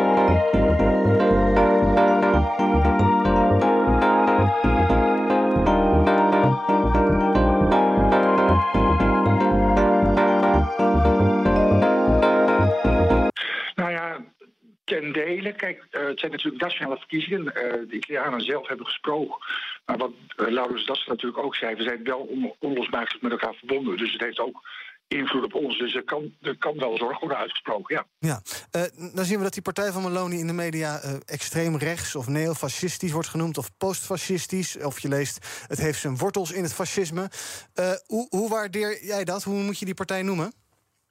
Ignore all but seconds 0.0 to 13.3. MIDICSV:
0, 0, Header, 1, 5, 480
1, 0, Start_track
1, 0, Tempo, 512821
1, 1463, Time_signature, 4, 2, 24, 8
1, 12450, End_track
2, 0, Start_track
2, 0, Title_t, "String machine"
2, 0, Program_c, 0, 50
2, 0, Note_on_c, 0, 70, 81
2, 0, Note_on_c, 0, 77, 75
2, 0, Note_on_c, 0, 82, 78
2, 0, Note_on_c, 0, 84, 94
2, 1206, Note_off_c, 0, 84, 0
2, 1223, Note_on_c, 0, 86, 89
2, 3346, Note_off_c, 0, 77, 0
2, 3346, Note_off_c, 0, 82, 0
2, 3361, Note_off_c, 0, 86, 0
2, 3384, Note_on_c, 0, 77, 81
2, 3384, Note_on_c, 0, 80, 78
2, 3384, Note_on_c, 0, 87, 95
2, 5284, Note_off_c, 0, 77, 0
2, 5284, Note_off_c, 0, 80, 0
2, 5284, Note_off_c, 0, 87, 0
2, 5304, Note_on_c, 0, 79, 76
2, 5304, Note_on_c, 0, 86, 92
2, 7204, Note_off_c, 0, 79, 0
2, 7204, Note_off_c, 0, 86, 0
2, 7222, Note_on_c, 0, 80, 75
2, 7222, Note_on_c, 0, 84, 95
2, 7223, Note_on_c, 0, 77, 79
2, 8886, Note_off_c, 0, 80, 0
2, 8886, Note_off_c, 0, 84, 0
2, 8902, Note_on_c, 0, 86, 89
2, 8903, Note_on_c, 0, 79, 75
2, 11026, Note_off_c, 0, 70, 0
2, 11041, Note_off_c, 0, 86, 0
2, 11042, Note_off_c, 0, 79, 0
2, 11063, Note_on_c, 0, 70, 85
2, 11063, Note_on_c, 0, 80, 74
2, 11064, Note_on_c, 0, 87, 93
2, 12450, Note_off_c, 0, 70, 0
2, 12450, Note_off_c, 0, 77, 0
2, 12450, Note_off_c, 0, 80, 0
2, 12450, Note_off_c, 0, 87, 0
2, 12450, End_track
3, 0, Start_track
3, 0, Title_t, "Vibraphone"
3, 0, Program_c, 1, 11
3, 0, Note_on_c, 1, 80, 101
3, 263, Note_on_c, 1, 75, 88
3, 273, Note_off_c, 1, 80, 0
3, 1186, Note_off_c, 1, 75, 0
3, 1465, Note_on_c, 1, 74, 93
3, 1945, Note_on_c, 1, 77, 98
3, 1958, Note_off_c, 1, 74, 0
3, 2052, Note_off_c, 1, 77, 0
3, 2186, Note_on_c, 1, 79, 100
3, 2293, Note_off_c, 1, 79, 0
3, 2426, Note_on_c, 1, 79, 110
3, 2776, Note_off_c, 1, 79, 0
3, 2802, Note_on_c, 1, 82, 116
3, 3146, Note_on_c, 1, 77, 94
3, 3154, Note_off_c, 1, 82, 0
3, 3254, Note_off_c, 1, 77, 0
3, 3384, Note_on_c, 1, 80, 109
3, 3750, Note_off_c, 1, 80, 0
3, 3761, Note_on_c, 1, 80, 92
3, 5026, Note_off_c, 1, 80, 0
3, 5305, Note_on_c, 1, 79, 95
3, 5785, Note_on_c, 1, 82, 101
3, 5798, Note_off_c, 1, 79, 0
3, 6007, Note_off_c, 1, 82, 0
3, 6024, Note_on_c, 1, 82, 97
3, 6745, Note_on_c, 1, 79, 94
3, 6765, Note_off_c, 1, 82, 0
3, 7226, Note_on_c, 1, 80, 105
3, 7239, Note_off_c, 1, 79, 0
3, 7705, Note_on_c, 1, 84, 111
3, 7719, Note_off_c, 1, 80, 0
3, 7932, Note_off_c, 1, 84, 0
3, 7944, Note_on_c, 1, 84, 112
3, 8664, Note_on_c, 1, 82, 101
3, 8685, Note_off_c, 1, 84, 0
3, 9145, Note_on_c, 1, 77, 103
3, 9158, Note_off_c, 1, 82, 0
3, 9624, Note_on_c, 1, 79, 94
3, 9638, Note_off_c, 1, 77, 0
3, 9847, Note_off_c, 1, 79, 0
3, 9865, Note_on_c, 1, 79, 85
3, 9972, Note_off_c, 1, 79, 0
3, 10104, Note_on_c, 1, 77, 84
3, 10550, Note_off_c, 1, 77, 0
3, 10821, Note_on_c, 1, 75, 110
3, 12450, Note_off_c, 1, 75, 0
3, 12450, End_track
4, 0, Start_track
4, 0, Title_t, "Tine electric piano"
4, 0, Program_c, 2, 4
4, 0, Note_on_c, 2, 55, 94
4, 0, Note_on_c, 2, 60, 87
4, 0, Note_on_c, 2, 63, 88
4, 0, Note_on_c, 2, 65, 86
4, 0, Note_on_c, 2, 70, 104
4, 126, Note_off_c, 2, 55, 0
4, 127, Note_off_c, 2, 60, 0
4, 127, Note_off_c, 2, 63, 0
4, 128, Note_off_c, 2, 65, 0
4, 128, Note_off_c, 2, 70, 0
4, 158, Note_on_c, 2, 55, 88
4, 159, Note_on_c, 2, 60, 82
4, 160, Note_on_c, 2, 63, 78
4, 161, Note_on_c, 2, 65, 81
4, 162, Note_on_c, 2, 70, 96
4, 291, Note_off_c, 2, 55, 0
4, 292, Note_off_c, 2, 60, 0
4, 292, Note_off_c, 2, 63, 0
4, 293, Note_off_c, 2, 65, 0
4, 294, Note_off_c, 2, 70, 0
4, 501, Note_on_c, 2, 55, 76
4, 502, Note_on_c, 2, 60, 70
4, 503, Note_on_c, 2, 63, 68
4, 504, Note_on_c, 2, 65, 72
4, 505, Note_on_c, 2, 70, 82
4, 661, Note_off_c, 2, 55, 0
4, 662, Note_off_c, 2, 60, 0
4, 662, Note_off_c, 2, 63, 0
4, 663, Note_off_c, 2, 65, 0
4, 663, Note_off_c, 2, 70, 0
4, 741, Note_on_c, 2, 55, 79
4, 742, Note_on_c, 2, 60, 71
4, 743, Note_on_c, 2, 63, 72
4, 745, Note_on_c, 2, 65, 68
4, 746, Note_on_c, 2, 70, 85
4, 1086, Note_off_c, 2, 55, 0
4, 1087, Note_off_c, 2, 60, 0
4, 1088, Note_off_c, 2, 63, 0
4, 1088, Note_off_c, 2, 65, 0
4, 1089, Note_off_c, 2, 70, 0
4, 1119, Note_on_c, 2, 55, 76
4, 1120, Note_on_c, 2, 58, 73
4, 1121, Note_on_c, 2, 62, 72
4, 1122, Note_on_c, 2, 65, 69
4, 1123, Note_on_c, 2, 72, 85
4, 1438, Note_off_c, 2, 55, 0
4, 1438, Note_off_c, 2, 58, 0
4, 1439, Note_off_c, 2, 62, 0
4, 1439, Note_off_c, 2, 65, 0
4, 1440, Note_off_c, 2, 72, 0
4, 1461, Note_on_c, 2, 55, 90
4, 1462, Note_on_c, 2, 58, 85
4, 1463, Note_on_c, 2, 62, 86
4, 1465, Note_on_c, 2, 65, 84
4, 1466, Note_on_c, 2, 70, 105
4, 1807, Note_off_c, 2, 55, 0
4, 1807, Note_off_c, 2, 58, 0
4, 1808, Note_off_c, 2, 62, 0
4, 1808, Note_off_c, 2, 65, 0
4, 1809, Note_off_c, 2, 70, 0
4, 1839, Note_on_c, 2, 55, 94
4, 1840, Note_on_c, 2, 58, 88
4, 1841, Note_on_c, 2, 62, 92
4, 1842, Note_on_c, 2, 65, 89
4, 1843, Note_on_c, 2, 70, 105
4, 2047, Note_off_c, 2, 55, 0
4, 2047, Note_off_c, 2, 58, 0
4, 2048, Note_off_c, 2, 62, 0
4, 2048, Note_off_c, 2, 65, 0
4, 2049, Note_off_c, 2, 70, 0
4, 2078, Note_on_c, 2, 55, 91
4, 2080, Note_on_c, 2, 58, 81
4, 2081, Note_on_c, 2, 62, 80
4, 2082, Note_on_c, 2, 65, 85
4, 2082, Note_on_c, 2, 70, 97
4, 2211, Note_off_c, 2, 55, 0
4, 2212, Note_off_c, 2, 58, 0
4, 2213, Note_off_c, 2, 62, 0
4, 2213, Note_off_c, 2, 65, 0
4, 2214, Note_off_c, 2, 70, 0
4, 2421, Note_on_c, 2, 55, 74
4, 2422, Note_on_c, 2, 58, 72
4, 2423, Note_on_c, 2, 62, 71
4, 2425, Note_on_c, 2, 65, 71
4, 2425, Note_on_c, 2, 70, 84
4, 2581, Note_off_c, 2, 55, 0
4, 2582, Note_off_c, 2, 58, 0
4, 2583, Note_off_c, 2, 62, 0
4, 2583, Note_off_c, 2, 65, 0
4, 2583, Note_off_c, 2, 70, 0
4, 2662, Note_on_c, 2, 55, 77
4, 2663, Note_on_c, 2, 58, 75
4, 2664, Note_on_c, 2, 62, 70
4, 2665, Note_on_c, 2, 65, 74
4, 2666, Note_on_c, 2, 70, 83
4, 3007, Note_off_c, 2, 55, 0
4, 3007, Note_off_c, 2, 58, 0
4, 3008, Note_off_c, 2, 62, 0
4, 3008, Note_off_c, 2, 65, 0
4, 3009, Note_off_c, 2, 70, 0
4, 3039, Note_on_c, 2, 55, 76
4, 3040, Note_on_c, 2, 58, 70
4, 3041, Note_on_c, 2, 62, 69
4, 3043, Note_on_c, 2, 65, 69
4, 3044, Note_on_c, 2, 72, 82
4, 3358, Note_off_c, 2, 55, 0
4, 3358, Note_off_c, 2, 58, 0
4, 3359, Note_off_c, 2, 62, 0
4, 3360, Note_off_c, 2, 65, 0
4, 3360, Note_off_c, 2, 72, 0
4, 3382, Note_on_c, 2, 56, 90
4, 3383, Note_on_c, 2, 60, 86
4, 3383, Note_on_c, 2, 63, 85
4, 3384, Note_on_c, 2, 65, 83
4, 3386, Note_on_c, 2, 70, 100
4, 3727, Note_off_c, 2, 56, 0
4, 3727, Note_off_c, 2, 60, 0
4, 3728, Note_off_c, 2, 63, 0
4, 3728, Note_off_c, 2, 65, 0
4, 3729, Note_off_c, 2, 70, 0
4, 3758, Note_on_c, 2, 56, 93
4, 3759, Note_on_c, 2, 60, 90
4, 3760, Note_on_c, 2, 63, 88
4, 3761, Note_on_c, 2, 65, 86
4, 3762, Note_on_c, 2, 70, 104
4, 3966, Note_off_c, 2, 56, 0
4, 3967, Note_off_c, 2, 60, 0
4, 3967, Note_off_c, 2, 63, 0
4, 3968, Note_off_c, 2, 65, 0
4, 3968, Note_off_c, 2, 70, 0
4, 3998, Note_on_c, 2, 56, 91
4, 3999, Note_on_c, 2, 60, 84
4, 4000, Note_on_c, 2, 63, 80
4, 4001, Note_on_c, 2, 65, 80
4, 4002, Note_on_c, 2, 70, 95
4, 4131, Note_off_c, 2, 56, 0
4, 4132, Note_off_c, 2, 60, 0
4, 4132, Note_off_c, 2, 63, 0
4, 4133, Note_off_c, 2, 65, 0
4, 4133, Note_off_c, 2, 70, 0
4, 4341, Note_on_c, 2, 56, 74
4, 4342, Note_on_c, 2, 60, 67
4, 4343, Note_on_c, 2, 63, 70
4, 4344, Note_on_c, 2, 65, 67
4, 4345, Note_on_c, 2, 70, 83
4, 4501, Note_off_c, 2, 56, 0
4, 4502, Note_off_c, 2, 60, 0
4, 4502, Note_off_c, 2, 63, 0
4, 4503, Note_off_c, 2, 65, 0
4, 4503, Note_off_c, 2, 70, 0
4, 4582, Note_on_c, 2, 56, 79
4, 4582, Note_on_c, 2, 60, 69
4, 4584, Note_on_c, 2, 63, 70
4, 4585, Note_on_c, 2, 65, 69
4, 4586, Note_on_c, 2, 70, 87
4, 4927, Note_off_c, 2, 56, 0
4, 4927, Note_off_c, 2, 60, 0
4, 4928, Note_off_c, 2, 63, 0
4, 4928, Note_off_c, 2, 65, 0
4, 4929, Note_off_c, 2, 70, 0
4, 4958, Note_on_c, 2, 56, 81
4, 4959, Note_on_c, 2, 60, 71
4, 4960, Note_on_c, 2, 63, 69
4, 4961, Note_on_c, 2, 65, 70
4, 4962, Note_on_c, 2, 72, 84
4, 5277, Note_off_c, 2, 56, 0
4, 5278, Note_off_c, 2, 60, 0
4, 5278, Note_off_c, 2, 63, 0
4, 5279, Note_off_c, 2, 65, 0
4, 5279, Note_off_c, 2, 72, 0
4, 5300, Note_on_c, 2, 55, 90
4, 5302, Note_on_c, 2, 62, 82
4, 5303, Note_on_c, 2, 63, 83
4, 5304, Note_on_c, 2, 65, 82
4, 5305, Note_on_c, 2, 70, 98
4, 5646, Note_off_c, 2, 55, 0
4, 5647, Note_off_c, 2, 62, 0
4, 5647, Note_off_c, 2, 63, 0
4, 5648, Note_off_c, 2, 65, 0
4, 5648, Note_off_c, 2, 70, 0
4, 5677, Note_on_c, 2, 55, 92
4, 5679, Note_on_c, 2, 62, 88
4, 5680, Note_on_c, 2, 63, 89
4, 5681, Note_on_c, 2, 65, 89
4, 5682, Note_on_c, 2, 70, 106
4, 5886, Note_off_c, 2, 55, 0
4, 5887, Note_off_c, 2, 62, 0
4, 5887, Note_off_c, 2, 63, 0
4, 5888, Note_off_c, 2, 65, 0
4, 5888, Note_off_c, 2, 70, 0
4, 5917, Note_on_c, 2, 55, 87
4, 5918, Note_on_c, 2, 62, 82
4, 5919, Note_on_c, 2, 63, 83
4, 5920, Note_on_c, 2, 65, 83
4, 5921, Note_on_c, 2, 70, 101
4, 6051, Note_off_c, 2, 55, 0
4, 6051, Note_off_c, 2, 62, 0
4, 6052, Note_off_c, 2, 63, 0
4, 6052, Note_off_c, 2, 65, 0
4, 6053, Note_off_c, 2, 70, 0
4, 6260, Note_on_c, 2, 55, 75
4, 6261, Note_on_c, 2, 62, 70
4, 6263, Note_on_c, 2, 63, 70
4, 6264, Note_on_c, 2, 65, 67
4, 6265, Note_on_c, 2, 70, 85
4, 6421, Note_off_c, 2, 55, 0
4, 6422, Note_off_c, 2, 62, 0
4, 6422, Note_off_c, 2, 63, 0
4, 6423, Note_off_c, 2, 65, 0
4, 6423, Note_off_c, 2, 70, 0
4, 6500, Note_on_c, 2, 55, 77
4, 6501, Note_on_c, 2, 62, 71
4, 6502, Note_on_c, 2, 63, 71
4, 6504, Note_on_c, 2, 65, 71
4, 6505, Note_on_c, 2, 70, 86
4, 6846, Note_off_c, 2, 55, 0
4, 6847, Note_off_c, 2, 62, 0
4, 6847, Note_off_c, 2, 63, 0
4, 6848, Note_off_c, 2, 65, 0
4, 6848, Note_off_c, 2, 70, 0
4, 6878, Note_on_c, 2, 55, 76
4, 6879, Note_on_c, 2, 62, 70
4, 6880, Note_on_c, 2, 63, 74
4, 6881, Note_on_c, 2, 65, 69
4, 6882, Note_on_c, 2, 72, 86
4, 7197, Note_off_c, 2, 55, 0
4, 7198, Note_off_c, 2, 62, 0
4, 7198, Note_off_c, 2, 63, 0
4, 7199, Note_off_c, 2, 65, 0
4, 7199, Note_off_c, 2, 72, 0
4, 7220, Note_on_c, 2, 55, 94
4, 7221, Note_on_c, 2, 60, 81
4, 7223, Note_on_c, 2, 63, 84
4, 7224, Note_on_c, 2, 65, 81
4, 7225, Note_on_c, 2, 70, 100
4, 7566, Note_off_c, 2, 55, 0
4, 7567, Note_off_c, 2, 60, 0
4, 7567, Note_off_c, 2, 63, 0
4, 7568, Note_off_c, 2, 65, 0
4, 7568, Note_off_c, 2, 70, 0
4, 7598, Note_on_c, 2, 55, 98
4, 7599, Note_on_c, 2, 60, 89
4, 7600, Note_on_c, 2, 63, 93
4, 7601, Note_on_c, 2, 65, 86
4, 7602, Note_on_c, 2, 70, 108
4, 7806, Note_off_c, 2, 55, 0
4, 7807, Note_off_c, 2, 60, 0
4, 7807, Note_off_c, 2, 63, 0
4, 7808, Note_off_c, 2, 65, 0
4, 7808, Note_off_c, 2, 70, 0
4, 7838, Note_on_c, 2, 55, 91
4, 7840, Note_on_c, 2, 60, 81
4, 7840, Note_on_c, 2, 63, 83
4, 7842, Note_on_c, 2, 65, 83
4, 7843, Note_on_c, 2, 70, 98
4, 7972, Note_off_c, 2, 55, 0
4, 7972, Note_off_c, 2, 60, 0
4, 7972, Note_off_c, 2, 63, 0
4, 7973, Note_off_c, 2, 65, 0
4, 7974, Note_off_c, 2, 70, 0
4, 8181, Note_on_c, 2, 55, 80
4, 8182, Note_on_c, 2, 60, 69
4, 8183, Note_on_c, 2, 63, 69
4, 8184, Note_on_c, 2, 65, 69
4, 8185, Note_on_c, 2, 70, 84
4, 8341, Note_off_c, 2, 55, 0
4, 8342, Note_off_c, 2, 60, 0
4, 8342, Note_off_c, 2, 63, 0
4, 8343, Note_off_c, 2, 65, 0
4, 8343, Note_off_c, 2, 70, 0
4, 8422, Note_on_c, 2, 55, 78
4, 8422, Note_on_c, 2, 60, 70
4, 8423, Note_on_c, 2, 63, 73
4, 8425, Note_on_c, 2, 65, 74
4, 8426, Note_on_c, 2, 70, 89
4, 8767, Note_off_c, 2, 55, 0
4, 8767, Note_off_c, 2, 60, 0
4, 8768, Note_off_c, 2, 63, 0
4, 8768, Note_off_c, 2, 65, 0
4, 8769, Note_off_c, 2, 70, 0
4, 8799, Note_on_c, 2, 55, 75
4, 8800, Note_on_c, 2, 58, 72
4, 8800, Note_on_c, 2, 62, 71
4, 8802, Note_on_c, 2, 65, 70
4, 8803, Note_on_c, 2, 72, 83
4, 9118, Note_off_c, 2, 55, 0
4, 9118, Note_off_c, 2, 58, 0
4, 9118, Note_off_c, 2, 62, 0
4, 9119, Note_off_c, 2, 65, 0
4, 9120, Note_off_c, 2, 72, 0
4, 9142, Note_on_c, 2, 55, 92
4, 9142, Note_on_c, 2, 58, 84
4, 9144, Note_on_c, 2, 62, 83
4, 9145, Note_on_c, 2, 65, 85
4, 9146, Note_on_c, 2, 70, 101
4, 9487, Note_off_c, 2, 55, 0
4, 9487, Note_off_c, 2, 58, 0
4, 9488, Note_off_c, 2, 62, 0
4, 9488, Note_off_c, 2, 65, 0
4, 9489, Note_off_c, 2, 70, 0
4, 9517, Note_on_c, 2, 55, 102
4, 9519, Note_on_c, 2, 58, 89
4, 9519, Note_on_c, 2, 62, 90
4, 9521, Note_on_c, 2, 65, 87
4, 9522, Note_on_c, 2, 70, 104
4, 9726, Note_off_c, 2, 55, 0
4, 9727, Note_off_c, 2, 58, 0
4, 9727, Note_off_c, 2, 62, 0
4, 9728, Note_off_c, 2, 65, 0
4, 9728, Note_off_c, 2, 70, 0
4, 9758, Note_on_c, 2, 55, 89
4, 9759, Note_on_c, 2, 58, 81
4, 9760, Note_on_c, 2, 62, 81
4, 9761, Note_on_c, 2, 65, 83
4, 9762, Note_on_c, 2, 70, 98
4, 9891, Note_off_c, 2, 55, 0
4, 9892, Note_off_c, 2, 58, 0
4, 9892, Note_off_c, 2, 62, 0
4, 9893, Note_off_c, 2, 65, 0
4, 9894, Note_off_c, 2, 70, 0
4, 10101, Note_on_c, 2, 55, 79
4, 10102, Note_on_c, 2, 58, 68
4, 10103, Note_on_c, 2, 62, 70
4, 10104, Note_on_c, 2, 65, 70
4, 10105, Note_on_c, 2, 70, 87
4, 10261, Note_off_c, 2, 55, 0
4, 10262, Note_off_c, 2, 58, 0
4, 10262, Note_off_c, 2, 62, 0
4, 10263, Note_off_c, 2, 65, 0
4, 10263, Note_off_c, 2, 70, 0
4, 10340, Note_on_c, 2, 55, 82
4, 10341, Note_on_c, 2, 58, 73
4, 10343, Note_on_c, 2, 62, 73
4, 10343, Note_on_c, 2, 65, 71
4, 10344, Note_on_c, 2, 70, 86
4, 10686, Note_off_c, 2, 55, 0
4, 10687, Note_off_c, 2, 58, 0
4, 10687, Note_off_c, 2, 62, 0
4, 10688, Note_off_c, 2, 65, 0
4, 10688, Note_off_c, 2, 70, 0
4, 10719, Note_on_c, 2, 55, 79
4, 10720, Note_on_c, 2, 58, 71
4, 10721, Note_on_c, 2, 62, 73
4, 10722, Note_on_c, 2, 65, 69
4, 10723, Note_on_c, 2, 72, 88
4, 11038, Note_off_c, 2, 55, 0
4, 11038, Note_off_c, 2, 58, 0
4, 11039, Note_off_c, 2, 62, 0
4, 11039, Note_off_c, 2, 65, 0
4, 11040, Note_off_c, 2, 72, 0
4, 11062, Note_on_c, 2, 56, 94
4, 11063, Note_on_c, 2, 60, 80
4, 11064, Note_on_c, 2, 63, 82
4, 11065, Note_on_c, 2, 65, 85
4, 11066, Note_on_c, 2, 70, 100
4, 11407, Note_off_c, 2, 56, 0
4, 11407, Note_off_c, 2, 60, 0
4, 11408, Note_off_c, 2, 63, 0
4, 11408, Note_off_c, 2, 65, 0
4, 11409, Note_off_c, 2, 70, 0
4, 11440, Note_on_c, 2, 56, 96
4, 11441, Note_on_c, 2, 60, 87
4, 11442, Note_on_c, 2, 63, 89
4, 11443, Note_on_c, 2, 65, 88
4, 11444, Note_on_c, 2, 70, 112
4, 11647, Note_off_c, 2, 56, 0
4, 11648, Note_off_c, 2, 60, 0
4, 11648, Note_off_c, 2, 63, 0
4, 11649, Note_off_c, 2, 65, 0
4, 11649, Note_off_c, 2, 70, 0
4, 11679, Note_on_c, 2, 56, 88
4, 11679, Note_on_c, 2, 60, 79
4, 11680, Note_on_c, 2, 63, 82
4, 11682, Note_on_c, 2, 65, 81
4, 11683, Note_on_c, 2, 70, 100
4, 11812, Note_off_c, 2, 56, 0
4, 11812, Note_off_c, 2, 60, 0
4, 11812, Note_off_c, 2, 63, 0
4, 11813, Note_off_c, 2, 65, 0
4, 11814, Note_off_c, 2, 70, 0
4, 12021, Note_on_c, 2, 56, 77
4, 12022, Note_on_c, 2, 60, 70
4, 12023, Note_on_c, 2, 63, 71
4, 12024, Note_on_c, 2, 65, 68
4, 12025, Note_on_c, 2, 70, 82
4, 12181, Note_off_c, 2, 56, 0
4, 12182, Note_off_c, 2, 60, 0
4, 12182, Note_off_c, 2, 63, 0
4, 12183, Note_off_c, 2, 65, 0
4, 12183, Note_off_c, 2, 70, 0
4, 12261, Note_on_c, 2, 56, 78
4, 12262, Note_on_c, 2, 60, 73
4, 12263, Note_on_c, 2, 63, 73
4, 12264, Note_on_c, 2, 65, 72
4, 12265, Note_on_c, 2, 70, 87
4, 12450, Note_off_c, 2, 56, 0
4, 12450, Note_off_c, 2, 60, 0
4, 12450, Note_off_c, 2, 63, 0
4, 12450, Note_off_c, 2, 65, 0
4, 12450, Note_off_c, 2, 70, 0
4, 12450, End_track
5, 0, Start_track
5, 0, Title_t, "FM bass"
5, 0, Program_c, 3, 39
5, 264, Note_on_c, 3, 41, 97
5, 354, Note_off_c, 3, 41, 0
5, 503, Note_on_c, 3, 32, 101
5, 593, Note_off_c, 3, 32, 0
5, 640, Note_on_c, 3, 39, 83
5, 708, Note_off_c, 3, 39, 0
5, 743, Note_on_c, 3, 32, 89
5, 833, Note_off_c, 3, 32, 0
5, 983, Note_on_c, 3, 44, 86
5, 1073, Note_off_c, 3, 44, 0
5, 1223, Note_on_c, 3, 31, 85
5, 1525, Note_off_c, 3, 31, 0
5, 1704, Note_on_c, 3, 31, 98
5, 1793, Note_off_c, 3, 31, 0
5, 2184, Note_on_c, 3, 38, 96
5, 2274, Note_off_c, 3, 38, 0
5, 2561, Note_on_c, 3, 38, 84
5, 2707, Note_off_c, 3, 38, 0
5, 2801, Note_on_c, 3, 43, 100
5, 2868, Note_off_c, 3, 43, 0
5, 3041, Note_on_c, 3, 29, 82
5, 3187, Note_off_c, 3, 29, 0
5, 3281, Note_on_c, 3, 43, 96
5, 3348, Note_off_c, 3, 43, 0
5, 3623, Note_on_c, 3, 34, 98
5, 3713, Note_off_c, 3, 34, 0
5, 4103, Note_on_c, 3, 43, 93
5, 4193, Note_off_c, 3, 43, 0
5, 4343, Note_on_c, 3, 34, 107
5, 4433, Note_off_c, 3, 34, 0
5, 4481, Note_on_c, 3, 41, 84
5, 4548, Note_off_c, 3, 41, 0
5, 4584, Note_on_c, 3, 34, 90
5, 4674, Note_off_c, 3, 34, 0
5, 5201, Note_on_c, 3, 27, 91
5, 5487, Note_off_c, 3, 27, 0
5, 5543, Note_on_c, 3, 39, 100
5, 5633, Note_off_c, 3, 39, 0
5, 6023, Note_on_c, 3, 48, 94
5, 6113, Note_off_c, 3, 48, 0
5, 6400, Note_on_c, 3, 34, 80
5, 6546, Note_off_c, 3, 34, 0
5, 6640, Note_on_c, 3, 27, 102
5, 6708, Note_off_c, 3, 27, 0
5, 6879, Note_on_c, 3, 34, 86
5, 7026, Note_off_c, 3, 34, 0
5, 7120, Note_on_c, 3, 27, 102
5, 7188, Note_off_c, 3, 27, 0
5, 7462, Note_on_c, 3, 32, 103
5, 7553, Note_off_c, 3, 32, 0
5, 7942, Note_on_c, 3, 41, 94
5, 8033, Note_off_c, 3, 41, 0
5, 8183, Note_on_c, 3, 32, 103
5, 8273, Note_off_c, 3, 32, 0
5, 8321, Note_on_c, 3, 39, 88
5, 8388, Note_off_c, 3, 39, 0
5, 8424, Note_on_c, 3, 32, 90
5, 8514, Note_off_c, 3, 32, 0
5, 8663, Note_on_c, 3, 44, 88
5, 8753, Note_off_c, 3, 44, 0
5, 8903, Note_on_c, 3, 31, 82
5, 9205, Note_off_c, 3, 31, 0
5, 9383, Note_on_c, 3, 31, 99
5, 9473, Note_off_c, 3, 31, 0
5, 9863, Note_on_c, 3, 38, 96
5, 9953, Note_off_c, 3, 38, 0
5, 10240, Note_on_c, 3, 38, 85
5, 10386, Note_off_c, 3, 38, 0
5, 10481, Note_on_c, 3, 43, 100
5, 10548, Note_off_c, 3, 43, 0
5, 10720, Note_on_c, 3, 29, 85
5, 10866, Note_off_c, 3, 29, 0
5, 10961, Note_on_c, 3, 43, 99
5, 11028, Note_off_c, 3, 43, 0
5, 11303, Note_on_c, 3, 34, 101
5, 11393, Note_off_c, 3, 34, 0
5, 11783, Note_on_c, 3, 43, 98
5, 11873, Note_off_c, 3, 43, 0
5, 12024, Note_on_c, 3, 34, 102
5, 12114, Note_off_c, 3, 34, 0
5, 12161, Note_on_c, 3, 41, 88
5, 12228, Note_off_c, 3, 41, 0
5, 12263, Note_on_c, 3, 34, 89
5, 12353, Note_off_c, 3, 34, 0
5, 12450, End_track
0, 0, End_of_file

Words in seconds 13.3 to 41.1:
Nou ja, ten dele. Kijk, het zijn natuurlijk nationale verkiezingen. de Italianen zelf hebben gesproken. Maar wat Laurens Dassen natuurlijk ook zei: we zijn wel on onlosmakelijk met elkaar verbonden. Dus het heeft ook invloed op ons. Dus er kan, er kan wel zorg worden uitgesproken, ja. ja. Uh, dan zien we dat die partij van Meloni in de media uh, extreem rechts of neofascistisch wordt genoemd, of postfascistisch. Of je leest, het heeft zijn wortels in het fascisme. Uh, hoe, hoe waardeer jij dat? Hoe moet je die partij noemen?